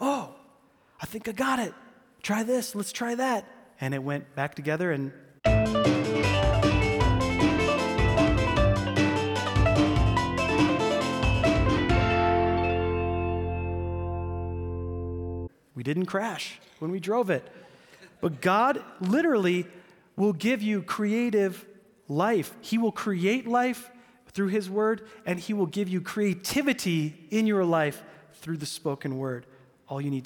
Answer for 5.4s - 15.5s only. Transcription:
5.46 5.62 A1 medium
5.46 5.84 A2 medium
5.46 5.65 E5 medium
5.46 kick medium
5.46 closed hi-hat medium
5.65 5.74 C5 medium
5.65 closed hi-hat medium
5.75 5.84 D5 medium
5.84 6.04 B2 medium
5.84 6.05 C5 medium
5.84 snare loud
5.84 closed hi-hat medium
5.94 closed hi-hat soft
6.04 6.23 A2 medium
6.04 6.23 A4 medium
6.04 closed hi-hat medium
6.14 snare soft
6.22 6.38 G1 medium
6.22 6.99 G2 medium
6.22 6.82 G3 medium
6.22 6.99 B3 soft
6.22 6.62 D4 medium
6.22 7.00 G4 medium
6.22 6.33 B4 medium
6.22 closed hi-hat medium
6.33 6.53 D5 medium
6.43 6.66 G1 medium
6.43 kick medium
6.43 closed hi-hat medium
6.53 6.62 E5 medium
6.53 closed hi-hat soft
6.62 6.99 D4 medium
6.62 6.71 D5 medium
6.62 snare loud
6.62 closed hi-hat medium
6.71 6.88 E1 medium
6.71 6.81 B4 medium
6.71 kick medium
6.71 snare soft
6.81 6.99 G3 medium
6.81 7.01 A4 medium
6.81 closed hi-hat medium
6.91 closed hi-hat soft
7.00 7.63 F1 medium
7.00 8.57 F2 medium
7.00 7.20 B4 medium
7.00 kick medium
7.00 closed hi-hat medium
7.20 7.30 C5 medium
7.20 closed hi-hat medium
7.30 7.40 A4 medium
7.30 closed hi-hat soft
7.39 8.36 E4 soft
7.39 7.49 B4 medium
7.39 snare loud
7.39 closed hi-hat medium
7.49 7.59 C5 medium
7.49 closed hi-hat soft
7.58 9.16 F3 medium
7.58 7.69 A4 medium
7.58 open hi-hat medium
7.68 7.77 D5 medium
7.68 closed hi-hat soft
7.78 8.57 A3 medium
7.78 7.98 C5 medium
7.78 closed hi-hat medium
7.88 closed hi-hat soft
7.98 8.22 F1 medium
7.98 8.57 C3 medium
7.98 8.17 B4 medium
7.98 kick medium
7.98 closed hi-hat medium
8.08 closed hi-hat soft
8.17 8.55 C5 medium
8.17 8.37 E5 medium
8.17 snare loud
8.17 closed hi-hat medium
8.27 8.51 F1 medium
8.27 kick medium
8.27 closed hi-hat soft
8.37 8.55 E4 medium
8.37 8.47 C5 medium
8.37 closed hi-hat medium
8.47 8.57 B4 medium
8.47 closed hi-hat soft
8.56 8.72 G1 medium
8.56 9.93 G2 medium
8.56 8.77 D5 medium
8.56 kick medium
8.56 closed hi-hat medium
8.76 8.87 B4 medium
8.76 closed hi-hat medium
8.87 8.96 C5 medium
8.96 9.94 D4 medium
8.96 9.16 B4 medium
8.96 snare loud
8.96 closed hi-hat medium
9.06 closed hi-hat soft
9.16 9.93 G3 medium
9.16 9.36 A4 medium
9.16 closed hi-hat medium
9.35 9.94 B3 medium
9.35 9.47 B4 medium
9.35 closed hi-hat medium
9.46 9.65 D5 medium
9.46 closed hi-hat soft
9.55 9.80 G1 medium
9.55 9.94 D3 medium
9.55 kick medium
9.55 closed hi-hat medium
9.66 9.75 E5 medium
9.66 closed hi-hat soft
9.75 11.23 F4 medium
9.75 9.85 D5 medium
9.75 snare loud
9.75 closed hi-hat medium
9.85 9.94 G1 medium
9.85 9.96 B4 medium
9.85 closed hi-hat soft
9.96 10.62 F1 medium
9.96 11.66 F2 medium
9.96 10.16 A4 medium
9.96 kick loud
9.96 closed hi-hat medium
10.06 closed hi-hat soft
10.16 10.38 B4 medium
10.16 closed hi-hat medium
10.37 11.44 E4 medium
10.37 10.47 C5 medium
10.37 closed hi-hat medium
10.48 10.59 A4 medium
10.48 snare soft
10.48 closed hi-hat soft
10.58 11.94 F3 medium
10.58 10.69 B4 medium
10.58 snare loud
10.58 closed hi-hat medium
10.68 10.79 C5 medium
10.68 closed hi-hat soft
10.79 12.00 A3 medium
10.79 10.90 A4 medium
10.79 open hi-hat medium
10.90 11.01 D5 medium
10.90 closed hi-hat soft
11.01 11.66 C3 medium
11.01 11.23 C5 medium
11.01 closed hi-hat medium
11.12 closed hi-hat soft
11.23 11.49 F1 medium
11.23 11.43 B4 medium
11.23 11.64 C5 medium
11.23 kick medium
11.23 closed hi-hat soft
11.34 closed hi-hat soft
11.44 11.64 E4 medium
11.44 11.66 E5 medium
11.44 snare loud
11.44 closed hi-hat medium
11.56 11.82 F1 medium
11.56 kick medium
11.56 closed hi-hat soft
11.66 11.89 F2 medium
11.66 11.77 C5 medium
11.66 snare medium
11.78 11.89 B4 medium
11.89 15.48 F1 medium
11.89 15.48 F2 medium
11.89 15.48 F4 medium
11.89 kick medium
11.89 crash medium
11.93 15.48 F3 medium
11.93 15.48 A4 medium
11.97 12.57 A3 medium
11.97 12.01 C5 medium
12.01 15.48 F5 medium
12.10 12.58 A4 medium
12.58 15.48 A4 medium
12.64 15.48 C5 medium
12.70 15.48 F5 medium

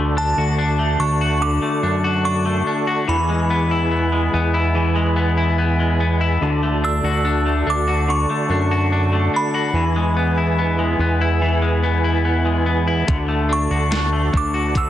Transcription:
0.00 0.34 D2 loud
0.00 1.40 D3 medium
0.00 0.78 A3 soft
0.00 3.05 F#4 medium
0.00 3.05 A4 soft
0.00 3.05 D5 soft
0.00 3.05 A5 medium
0.17 0.57 D4 medium
0.17 1.03 A5 medium
0.38 0.97 D2 medium
0.38 1.20 F#4 soft
0.59 0.99 D4 medium
0.79 1.61 A3 soft
0.99 1.59 D2 medium
0.99 1.82 D4 soft
0.99 1.43 C#6 medium
1.21 2.03 F#4 medium
1.41 3.07 D3 medium
1.41 2.28 D6 medium
1.62 2.44 A3 soft
1.83 2.63 F#2 medium
1.83 2.24 D4 medium
2.04 2.86 F#4 medium
2.25 2.66 D4 medium
2.25 3.11 C#6 medium
2.46 3.17 A3 soft
2.67 3.17 D4 soft
2.87 3.17 F#4 medium
3.08 4.29 E2 medium
3.08 4.74 E3 medium
3.08 6.39 E4 medium
3.08 6.39 G#4 medium
3.08 6.39 B4 medium
3.08 6.39 G#5 medium
3.08 5.55 B5 medium
3.29 4.11 G#3 medium
3.50 3.90 B3 medium
3.71 4.53 E4 medium
3.91 4.32 B3 soft
4.12 4.94 G#3 soft
4.34 6.38 E2 medium
4.34 5.15 B3 medium
4.54 5.36 E4 medium
4.75 6.42 E3 medium
4.95 5.78 G#3 medium
5.16 5.57 B3 medium
5.37 6.20 E4 medium
5.58 5.99 B3 medium
5.79 6.50 G#3 soft
6.00 6.50 B3 medium
6.21 6.50 E4 medium
6.41 7.01 D2 medium
6.41 8.07 D3 medium
6.41 9.72 F#4 medium
6.41 9.71 A4 medium
6.41 9.72 D5 medium
6.41 9.72 A5 medium
6.63 7.45 A3 medium
6.84 7.24 D4 medium
6.84 7.70 E6 medium
7.03 7.63 D2 medium
7.03 7.87 F#4 medium
7.25 7.65 D4 medium
7.46 8.29 A3 soft
7.67 8.26 D2 medium
7.67 8.49 D4 medium
7.67 8.11 D6 medium
7.88 8.70 F#4 medium
8.08 9.75 D3 medium
8.08 9.38 C#6 medium
8.30 9.12 A3 medium
8.49 9.29 F#2 loud
8.49 8.91 D4 medium
8.71 9.53 F#4 medium
8.92 9.33 D4 medium
9.13 9.83 A3 soft
9.34 9.84 D4 soft
9.34 10.14 B5 medium
9.54 9.83 F#4 medium
9.73 10.95 E2 medium
9.73 11.41 E3 medium
9.73 13.04 E4 medium
9.73 13.05 G#4 soft
9.73 13.05 B4 medium
9.73 13.05 G#5 medium
9.96 10.78 G#3 medium
10.17 10.57 B3 medium
10.38 11.20 E4 soft
10.58 10.99 B3 medium
10.79 11.61 G#3 soft
10.99 13.04 E2 medium
10.99 11.82 B3 medium
11.21 12.03 E4 medium
11.42 13.08 E3 medium
11.62 12.44 G#3 soft
11.83 12.24 B3 medium
12.04 12.86 E4 medium
12.25 12.65 B3 soft
12.45 13.17 G#3 medium
12.66 13.16 B3 soft
12.88 13.17 E4 medium
13.07 13.68 D2 loud
13.07 14.74 D3 medium
13.07 14.89 F#4 medium
13.07 14.89 A4 medium
13.07 14.89 D5 soft
13.07 14.89 A5 medium
13.07 kick loud
13.07 closed hi-hat medium
13.28 14.11 A3 medium
13.49 13.90 D4 medium
13.49 14.37 C#6 medium
13.71 14.30 D2 medium
13.71 14.53 F#4 medium
13.91 14.32 D4 medium
13.91 snare loud
13.91 closed hi-hat medium
14.13 14.89 A3 soft
14.33 14.89 D2 loud
14.33 14.89 D4 medium
14.33 14.74 D6 medium
14.33 kick medium
14.54 14.89 F#4 medium
14.75 14.89 D3 medium
14.75 14.89 E6 medium
14.75 kick medium
14.75 closed hi-hat medium

